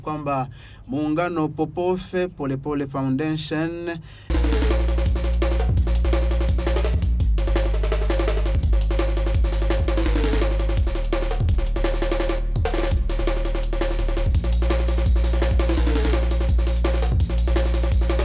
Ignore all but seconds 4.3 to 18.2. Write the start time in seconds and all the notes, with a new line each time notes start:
4.34 A#1, snare, closed hi-hat
4.44 snare, closed hi-hat
4.52 snare, closed hi-hat
4.62 A#1, snare, closed hi-hat
4.71 snare, closed hi-hat
4.80 snare
4.88 snare, closed hi-hat
4.98 snare
5.06 kick, closed hi-hat
5.16 snare
5.24 snare, closed hi-hat
5.34 closed hi-hat
5.42 snare, closed hi-hat
5.51 snare
5.60 snare, closed hi-hat
5.69 kick
5.77 A#1, kick, closed hi-hat
5.87 snare
5.95 closed hi-hat
6.04 A#1, snare
6.13 snare, closed hi-hat
6.22 snare
6.31 snare, closed hi-hat
6.41 snare
6.49 kick, closed hi-hat
6.58 snare
6.67 snare, closed hi-hat
6.76 snare, closed hi-hat
6.84 snare, closed hi-hat
6.94 kick
7.02 kick, closed hi-hat
7.20 G#1, kick, closed hi-hat
7.38 snare, closed hi-hat
7.47 G#1, snare
7.56 snare, closed hi-hat
7.66 snare
7.74 snare, closed hi-hat
7.83 snare
7.92 snare, closed hi-hat
8.02 snare
8.10 snare, closed hi-hat
8.19 snare, closed hi-hat
8.28 snare, closed hi-hat
8.37 snare
8.46 snare, closed hi-hat
8.55 kick
8.63 G#1, kick, closed hi-hat
8.73 snare
8.81 closed hi-hat
8.91 snare
8.99 snare, closed hi-hat
9.09 snare
9.17 snare, closed hi-hat
9.26 snare
9.35 kick, closed hi-hat
9.44 snare
9.52 snare, open hi-hat
9.62 snare
9.70 snare, closed hi-hat
9.80 kick
9.88 snare, closed hi-hat
9.97 snare, closed hi-hat
10.06 G#1, snare, closed hi-hat
10.15 snare, closed hi-hat
10.24 snare, closed hi-hat
10.33 G#1, snare, closed hi-hat
10.42 snare, closed hi-hat
10.51 snare
10.59 snare, closed hi-hat
10.69 snare
10.77 D#1, kick, closed hi-hat
10.87 snare
10.95 snare, closed hi-hat
11.05 closed hi-hat
11.13 snare, closed hi-hat
11.22 snare
11.31 snare, closed hi-hat
11.40 kick
11.49 D#1, kick, closed hi-hat
11.58 snare
11.67 closed hi-hat
11.76 D#1, snare
11.84 snare, closed hi-hat
11.94 snare
12.02 snare, closed hi-hat
12.12 snare, closed hi-hat
12.20 snare, closed hi-hat
12.29 snare, closed hi-hat
12.56 kick, closed hi-hat
12.65 snare, closed hi-hat
12.74 snare, closed hi-hat
12.78 snare, closed hi-hat
12.83 snare, closed hi-hat
12.91 D#1, kick, closed hi-hat
13.09 snare, closed hi-hat
13.19 D#1, snare
13.27 snare, closed hi-hat
13.37 snare
13.45 snare, closed hi-hat
13.55 snare
13.63 closed hi-hat
13.73 snare
13.81 snare, closed hi-hat
13.91 snare
13.99 D#1, snare, closed hi-hat
14.09 snare
14.17 D#1, snare, closed hi-hat
14.26 kick
14.35 A#1, kick, closed hi-hat, tambourine
14.44 snare, closed hi-hat
14.52 closed hi-hat, tambourine
14.62 snare, closed hi-hat
14.70 snare, closed hi-hat, tambourine
14.80 snare, closed hi-hat
14.88 snare, closed hi-hat, tambourine
14.97 snare, closed hi-hat
15.06 kick, closed hi-hat, tambourine
15.16 snare
15.24 snare, open hi-hat, tambourine
15.33 snare
15.42 snare, closed hi-hat, tambourine
15.51 kick, closed hi-hat
15.59 snare, closed hi-hat, open hi-hat
15.69 snare, closed hi-hat
15.77 A#1, snare, closed hi-hat, tambourine
15.87 snare, closed hi-hat
15.95 snare, closed hi-hat, tambourine
16.05 A#1, snare, closed hi-hat
16.13 snare, closed hi-hat, tambourine
16.23 snare
16.31 snare, closed hi-hat, tambourine
16.41 snare
16.49 kick, closed hi-hat, tambourine
16.58 snare
16.67 snare, closed hi-hat, tambourine
16.76 closed hi-hat
16.84 snare, closed hi-hat, tambourine
16.94 snare
17.02 snare, closed hi-hat, tambourine
17.12 kick
17.20 A#1, kick, closed hi-hat, tambourine
17.30 snare, closed hi-hat
17.38 closed hi-hat, tambourine
17.48 A#1, snare, closed hi-hat
17.56 snare, closed hi-hat, tambourine
17.66 snare, closed hi-hat
17.74 snare, closed hi-hat, tambourine
17.82 snare, closed hi-hat
17.92 kick, closed hi-hat, tambourine
18.01 snare
18.10 snare, closed hi-hat, tambourine
18.18 snare, closed hi-hat